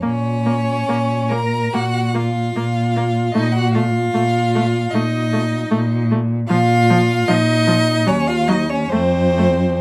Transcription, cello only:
\new Staff \with { instrumentName = "Cello" } { \clef bass \time 4/4 \key bes \minor \tempo 4 = 75 bes,4 bes,4 bes,4 bes,4 | bes,4 bes,4 bes,4 bes,4 | bes,4 bes,4 ees,4 f,4 | }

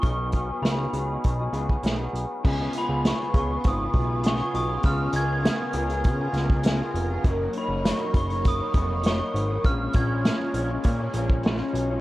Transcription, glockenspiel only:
\new Staff \with { instrumentName = "Glockenspiel" } { \time 4/4 \key cis \mixolydian \tempo 4 = 100 cis'''4 b''2~ b''8 r8 | r8 b''8 cis'''8 cis'''8 dis'''4 cis'''8 dis'''8 | eis'''8 gis'''2. r8 | r8 b''8 cis'''8 cis'''8 dis'''4 cis'''4 |
eis'''8 gis'''2. r8 | }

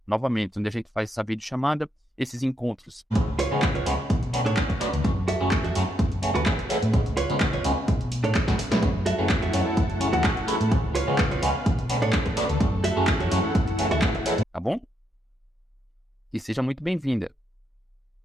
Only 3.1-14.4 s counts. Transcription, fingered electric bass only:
\new Staff \with { instrumentName = "Fingered electric bass" } { \clef bass \time 4/4 \key fis \minor \tempo 4 = 127 cis,8 r16 cis8 cis,16 cis,16 r16 b,8. a,16 r8. d,16 | fis,8 r16 fis,,8 fis,16 fis,16 r16 fis,,8. e,16 r8. a,16 | cis,8 r16 cis8 cis,16 cis,16 r16 b,8. a,16 r16 gis,16 r16 b,16 | fis,8 r16 fis,,8 fis,16 fis,16 r16 fis,,8. e,16 r8. a,16 |
cis,8 r16 cis8 cis,16 cis,16 r16 b,8. a,16 r8. d,16 | fis,8 r16 fis,,8 fis,16 fis,16 r16 fis,,8. e,16 r8. a,16 | }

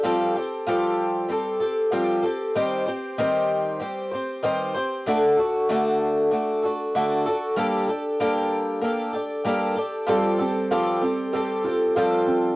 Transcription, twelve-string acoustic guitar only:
\new Staff \with { instrumentName = "Twelve-string acoustic guitar" } { \time 4/4 \key f \mixolydian \tempo 4 = 96 <f g c' g' a'>8 <c' g' a'>8 <f g c' g' a'>4 <g c' g' a'>8 <c' g' a'>8 <f g c' g' a'>8 <c' g' a'>8 | <ees g c' g' c''>8 <c' g' c''>8 <ees g c' g' c''>4 <g c' g' c''>8 <c' g' c''>8 <ees g c' g' c''>8 <c' g' c''>8 | <d a d' fis' a'>8 <d' fis' a'>8 <d a d' fis' a'>4 <a d' fis' a'>8 <d' fis' a'>8 <d a d' fis' a'>8 <d' fis' a'>8 | <g bes d' g' a'>8 <d' g' a'>8 <g bes d' g' a'>4 <bes d' g' a'>8 <d' g' a'>8 <g bes d' g' a'>8 <d' g' a'>8 |
<f g c' g' a'>8 <c' g' a'>8 <f g c' g' a'>8 <c' g' a'>8 <g c' g' a'>8 <c' g' a'>8 <f g c' g' a'>4 | }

